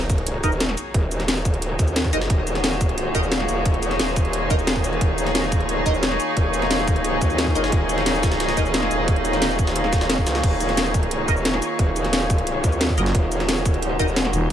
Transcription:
Already playing: wobble bass D#1, synth drone D#3 A#3 F4 F#4, string section D#4 G#4, impact
0.01 snare, shaker
0.06 string section C#5, kick, closed hi-hat, shaker
0.18 closed hi-hat
0.27 closed hi-hat
0.44 wobble bass D#1, synth stab D#4 A#4 D#5, kick, closed hi-hat, shaker
0.52 shaker
0.60 snare, closed hi-hat
0.69 snare
0.77 closed hi-hat, shaker
0.94 wobble bass D#1, kick, closed hi-hat
1.11 closed hi-hat, shaker
1.20 snare, closed hi-hat
1.28 snare, closed hi-hat
1.37 snare, shaker
1.45 kick, closed hi-hat, shaker
1.53 wobble bass D1, closed hi-hat
1.62 closed hi-hat
1.79 wobble bass D#2, kick, closed hi-hat, shaker
1.88 closed hi-hat, shaker
1.96 snare, closed hi-hat
2.04 kick, snare
2.13 wobble bass F#1, synth stab D#4 A#4 D#5, closed hi-hat, shaker
2.21 snare, closed hi-hat
2.30 wobble bass D#1, kick, closed hi-hat
2.47 closed hi-hat, shaker
2.55 snare, closed hi-hat
2.64 snare, closed hi-hat
2.72 snare, shaker
2.81 kick, closed hi-hat, shaker
2.89 closed hi-hat
2.98 closed hi-hat
3.15 wobble bass D#1, synth stab D#4 A#4 D#5, kick, closed hi-hat, shaker
3.23 shaker
3.32 snare, closed hi-hat
3.40 snare
3.49 wobble bass D#1, closed hi-hat, shaker
3.65 kick, closed hi-hat
3.74 closed hi-hat
3.83 closed hi-hat, shaker
3.91 snare, closed hi-hat
3.99 wobble bass D#1, snare, closed hi-hat
4.08 snare, shaker
4.16 kick, closed hi-hat, shaker
4.25 closed hi-hat
4.33 closed hi-hat
4.50 synth stab D#4 A#4 D#5, kick, closed hi-hat, shaker
4.59 closed hi-hat, shaker
4.67 snare, closed hi-hat
4.76 kick, closed hi-hat
4.84 closed hi-hat, shaker
4.93 closed hi-hat
5.01 wobble bass D#1, synth drone G#4, kick, closed hi-hat
5.18 closed hi-hat, shaker
5.27 snare, closed hi-hat
5.35 snare, closed hi-hat
5.44 snare, shaker
5.50 string section D#5, kick, closed hi-hat, shaker
5.60 wobble bass D1, closed hi-hat
5.69 closed hi-hat
5.86 wobble bass D#1, synth stab D#4 A#4 D#5, kick, closed hi-hat, shaker
5.94 shaker
6.03 snare, closed hi-hat
6.11 snare
6.20 closed hi-hat, shaker
6.37 wobble bass D#1, kick, closed hi-hat
6.54 closed hi-hat, shaker
6.62 snare, closed hi-hat
6.71 snare, closed hi-hat
6.79 snare, shaker
6.88 kick, closed hi-hat, shaker
6.96 closed hi-hat
7.04 closed hi-hat
7.21 wobble bass D#2, kick, closed hi-hat, shaker
7.30 closed hi-hat, shaker
7.38 snare, closed hi-hat
7.47 kick, snare
7.55 wobble bass F#1, synth stab D#4 A#4 D#5, closed hi-hat, shaker
7.64 snare, closed hi-hat
7.72 wobble bass D#1, kick, closed hi-hat
7.89 closed hi-hat, shaker
7.98 snare, closed hi-hat
8.06 snare, closed hi-hat
8.15 snare, shaker
8.23 kick, snare, closed hi-hat, shaker
8.32 snare, closed hi-hat
8.40 snare, closed hi-hat
8.49 snare, closed hi-hat
8.57 wobble bass D#1, synth stab D#4 A#4 D#5, kick, closed hi-hat, shaker
8.66 shaker
8.74 snare, closed hi-hat
8.82 snare
8.91 wobble bass D#1, closed hi-hat, shaker
9.08 kick, closed hi-hat
9.16 closed hi-hat
9.25 closed hi-hat, shaker
9.33 snare, closed hi-hat, shaker
9.42 snare, closed hi-hat
9.50 snare, shaker
9.59 kick, closed hi-hat, shaker
9.67 snare, closed hi-hat
9.76 closed hi-hat
9.84 snare
9.93 kick, snare, closed hi-hat, shaker
10.01 snare, closed hi-hat, shaker
10.10 snare, closed hi-hat
10.18 kick
10.26 wobble bass C#2, snare, closed hi-hat, shaker
10.35 snare, closed hi-hat
10.43 wobble bass D#1, synth drone F#4, kick, closed hi-hat, crash
10.60 closed hi-hat, shaker
10.69 snare, closed hi-hat
10.77 snare, closed hi-hat
10.86 snare, shaker
10.94 kick, closed hi-hat, shaker
11.03 closed hi-hat
11.11 closed hi-hat
11.28 wobble bass D#1, synth stab D#4 A#4 D#5, kick, closed hi-hat, shaker
11.37 shaker
11.45 snare, closed hi-hat
11.54 snare
11.62 closed hi-hat, shaker
11.79 wobble bass D#1, kick, closed hi-hat
11.96 closed hi-hat, shaker
12.04 snare, closed hi-hat
12.13 snare, closed hi-hat
12.21 snare, shaker
12.30 kick, closed hi-hat, shaker
12.38 closed hi-hat
12.47 closed hi-hat
12.64 wobble bass D#2, kick, closed hi-hat, shaker
12.72 closed hi-hat, shaker
12.81 snare, closed hi-hat
12.89 kick, snare
12.98 fm bass F#1, synth stab D#4 A#4 D#5, closed hi-hat, shaker
13.06 snare, closed hi-hat
13.15 wobble bass D#1, kick, closed hi-hat
13.32 closed hi-hat, shaker
13.40 snare, closed hi-hat
13.49 snare, closed hi-hat
13.57 snare, shaker
13.65 kick, closed hi-hat, shaker
13.74 wobble bass D1, closed hi-hat
13.82 closed hi-hat
13.99 wobble bass D#1, synth stab D#4 A#4 D#5, kick, closed hi-hat, shaker
14.08 shaker
14.16 snare, closed hi-hat
14.25 snare
14.33 fm bass D#1, closed hi-hat, shaker

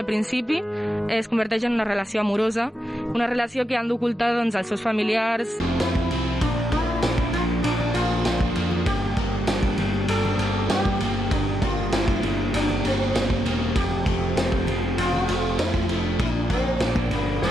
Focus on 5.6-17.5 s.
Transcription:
Already playing: picked electric bass F1, overdriven electric guitar F3 C4 F4, tonewheel organ F3 C5 A5, sitar F4
5.64 sitar E4
5.80 picked electric bass F2, overdriven electric guitar F3, sitar E4, snare, ride
5.95 kick, high conga
6.11 picked electric bass C2, overdriven electric guitar C4, ride, low conga
6.41 picked electric bass A#1, overdriven electric guitar A#2, sitar D4, tonewheel organ D5 A#5, kick, ride
6.72 picked electric bass A#1, overdriven electric guitar A#3, sitar E4, kick, ride, high conga
7.02 picked electric bass A#1, overdriven electric guitar D4, snare, ride
7.18 kick, high conga
7.33 picked electric bass A#1, overdriven electric guitar F3, sitar F4, ride, low conga
7.63 picked electric bass A#1, sitar D4, overdriven electric guitar D4, ride
7.80 low conga
7.94 picked electric bass A#1, overdriven electric guitar A#3, sitar F4, ride
8.10 high conga
8.25 picked electric bass A#1, overdriven electric guitar F3, snare, ride, high conga
8.41 kick, high conga
8.56 picked electric bass F2, overdriven electric guitar A#3, ride, low conga
8.71 low conga
8.86 picked electric bass G1, overdriven electric guitar G2, tonewheel organ A#3 G4 A5, sitar G4, kick, ride
9.17 picked electric bass G1, overdriven electric guitar A#3, kick, ride, high conga
9.47 picked electric bass G1, overdriven electric guitar D4, snare, ride
9.63 kick, high conga
9.78 picked electric bass G1, overdriven electric guitar G3, ride, low conga
9.94 high conga
10.08 picked electric bass G1, overdriven electric guitar D4, sitar A4, ride
10.25 low conga
10.38 picked electric bass G1, overdriven electric guitar A#3, ride
10.69 picked electric bass G2, overdriven electric guitar G3, sitar G4, snare, ride
10.85 kick, high conga
11.00 picked electric bass G1, overdriven electric guitar A#3, ride, low conga
11.31 picked electric bass G1, overdriven electric guitar G2, sitar D4, tonewheel organ A#5, kick, ride
11.62 picked electric bass G1, overdriven electric guitar A#3, sitar F4, kick, ride, high conga
11.92 picked electric bass G1, overdriven electric guitar D4, sitar E4, snare, ride
12.08 kick, high conga
12.23 picked electric bass G1, overdriven electric guitar G3, ride, low conga
12.40 high conga
12.53 picked electric bass G1, overdriven electric guitar D4, sitar D4, ride
12.70 low conga
12.84 picked electric bass G1, overdriven electric guitar A#3, sitar C4, ride
13.15 picked electric bass G1, overdriven electric guitar G3, snare, ride
13.30 kick, high conga
13.45 picked electric bass E1, overdriven electric guitar A#3, ride, low conga
13.76 picked electric bass F1, overdriven electric guitar F2, tonewheel organ F3 C5 A5, sitar G4, kick, ride
14.06 picked electric bass F1, overdriven electric guitar A3, kick, ride, high conga
14.36 picked electric bass F1, overdriven electric guitar C4, snare, ride
14.51 kick, high conga
14.67 picked electric bass F1, overdriven electric guitar F3, ride, low conga
14.83 high conga
14.97 picked electric bass F1, overdriven electric guitar C4, sitar F4, ride
15.14 low conga
15.28 picked electric bass F1, overdriven electric guitar A3, ride
15.59 picked electric bass F2, overdriven electric guitar F3, sitar E4, snare, ride
15.74 kick, high conga
15.89 picked electric bass F1, overdriven electric guitar A3, ride
16.03 sitar D4
16.19 picked electric bass A#1, overdriven electric guitar A#2, sitar D4, tonewheel organ D5 A#5, kick, ride
16.50 picked electric bass A#1, overdriven electric guitar A#3, sitar C4, kick, ride, high conga
16.80 picked electric bass A#1, overdriven electric guitar D4, snare, ride
16.95 kick, high conga
17.00 sitar A#3
17.11 picked electric bass G1, overdriven electric guitar D3, sitar A#3, ride, low conga
17.41 picked electric bass F1, overdriven electric guitar F2, sitar A3, tonewheel organ C5, snare

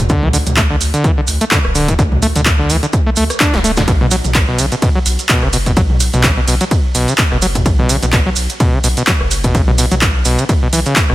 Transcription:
0.09 sub bass D2, acid bass D3, kick, closed hi-hat, maracas
0.23 acid bass E3, mid tom
0.33 acid bass D3, open hi-hat, maracas
0.46 sub bass D2, closed hi-hat, mid tom, maracas
0.57 acid bass A3, kick, clap, closed hi-hat, maracas
0.70 acid bass D3
0.81 sub bass D2, open hi-hat, maracas
0.94 acid bass D3, closed hi-hat, maracas
1.04 acid bass E3, kick, closed hi-hat, maracas
1.17 acid bass D3
1.27 sub bass D2, open hi-hat, maracas
1.41 acid bass A3, closed hi-hat, maracas
1.51 acid bass D3, kick, clap, closed hi-hat, maracas
1.65 sub bass D1, cross-stick
1.75 acid bass D3, open hi-hat, maracas
1.88 acid bass E3, kick, closed hi-hat, maracas
1.99 sub bass D2, acid bass D3, kick, closed hi-hat, maracas
2.12 mid tom
2.22 acid bass A3, open hi-hat, maracas
2.36 sub bass D2, acid bass D3, closed hi-hat, mid tom, maracas
2.46 kick, clap, closed hi-hat, maracas
2.59 acid bass D3
2.70 sub bass D2, acid bass E3, open hi-hat, maracas
2.83 acid bass D3, closed hi-hat, maracas
2.93 kick, closed hi-hat, maracas
3.07 acid bass A3
3.16 sub bass D2, acid bass A3, open hi-hat, maracas
3.30 cross-stick, closed hi-hat, maracas
3.40 acid bass D4, kick, clap, closed hi-hat, maracas
3.54 sub bass D1, acid bass F3, snare
3.64 acid bass A3, open hi-hat, maracas
3.77 acid bass D3, kick, snare, closed hi-hat, mid tom, maracas
3.88 sub bass B1, acid bass B2, kick, closed hi-hat, ride, maracas
4.01 acid bass B2, mid tom
4.11 acid bass F#3, open hi-hat, ride, maracas
4.25 sub bass B1, closed hi-hat, mid tom, maracas
4.34 kick, clap, closed hi-hat, ride, maracas
4.48 acid bass B2
4.59 sub bass B1, acid bass C#3, open hi-hat, ride, maracas
4.72 acid bass B2, closed hi-hat, maracas
4.82 acid bass B2, kick, closed hi-hat, ride, maracas
4.95 acid bass F#3
5.06 sub bass B1, open hi-hat, ride, maracas
5.19 closed hi-hat, maracas
5.29 acid bass B2, kick, clap, closed hi-hat, ride, maracas
5.43 sub bass F#1, acid bass C#3, cross-stick
5.53 acid bass B2, open hi-hat, ride, maracas
5.66 acid bass B2, kick, closed hi-hat, maracas
5.77 sub bass B1, acid bass F#3, kick, closed hi-hat, ride, maracas
5.90 mid tom
6.00 open hi-hat, ride, maracas
6.13 sub bass B1, acid bass B2, closed hi-hat, mid tom, maracas
6.23 acid bass C#3, kick, clap, closed hi-hat, ride, maracas
6.37 acid bass B2
6.48 sub bass B1, acid bass B2, open hi-hat, ride, maracas
6.61 acid bass F#3, closed hi-hat, maracas
6.71 kick, closed hi-hat, ride, maracas
6.95 sub bass B1, acid bass B2, open hi-hat, ride, maracas
7.08 acid bass C#3, closed hi-hat, maracas
7.18 acid bass B2, kick, clap, closed hi-hat, ride, maracas
7.32 sub bass F#1, acid bass B2, cross-stick
7.42 acid bass F#3, open hi-hat, ride, maracas
7.55 kick, closed hi-hat, mid tom, maracas
7.66 sub bass B1, kick, closed hi-hat, ride, maracas
7.79 acid bass B2, mid tom
7.89 acid bass C#3, open hi-hat, ride, maracas
8.03 sub bass B1, acid bass B2, closed hi-hat, mid tom, maracas
8.12 acid bass B2, kick, clap, closed hi-hat, ride, maracas
8.26 acid bass F#3
8.36 sub bass B1, open hi-hat, ride, maracas
8.49 closed hi-hat, maracas
8.60 acid bass B2, kick, closed hi-hat, ride, maracas
8.73 acid bass C#3
8.84 sub bass B1, acid bass B2, open hi-hat, ride, maracas
8.97 acid bass B2, closed hi-hat, maracas
9.07 acid bass F#3, kick, clap, closed hi-hat, ride, maracas
9.21 sub bass F#1, cross-stick
9.31 open hi-hat, ride, maracas
9.43 acid bass B2, kick, closed hi-hat, maracas
9.55 sub bass B1, acid bass C#3, kick, closed hi-hat, ride, maracas
9.68 acid bass B2, mid tom
9.78 acid bass B2, open hi-hat, ride, maracas
9.91 sub bass B1, acid bass F#3, closed hi-hat, mid tom, maracas
10.01 kick, clap, closed hi-hat, ride, maracas
10.25 sub bass B1, acid bass B2, open hi-hat, ride, maracas
10.38 acid bass C#3, closed hi-hat, maracas
10.49 acid bass B2, kick, closed hi-hat, ride, maracas
10.62 acid bass B2
10.73 sub bass B1, acid bass E3, open hi-hat, ride, maracas
10.86 acid bass C#3, closed hi-hat, maracas
10.96 kick, clap, closed hi-hat, ride, maracas
11.10 sub bass F#1, acid bass B2, cross-stick

